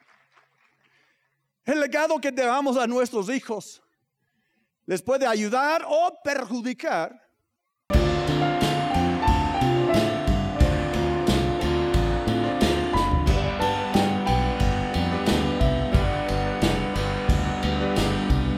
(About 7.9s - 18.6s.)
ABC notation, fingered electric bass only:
X:1
M:4/4
L:1/8
Q:1/4=90
K:Ddor
V:1 name="Fingered electric bass" clef=bass
D,, D, D, F,, D,, C, A,, G,, | D,, D,, C,, D,, A,,, A,, D,, ^F,,, | G,,, G,, G,, B,,, G,,, F,, D,, C,, | G,,, G,,, F,,, G,,, D,, D,, G,,, C,, |]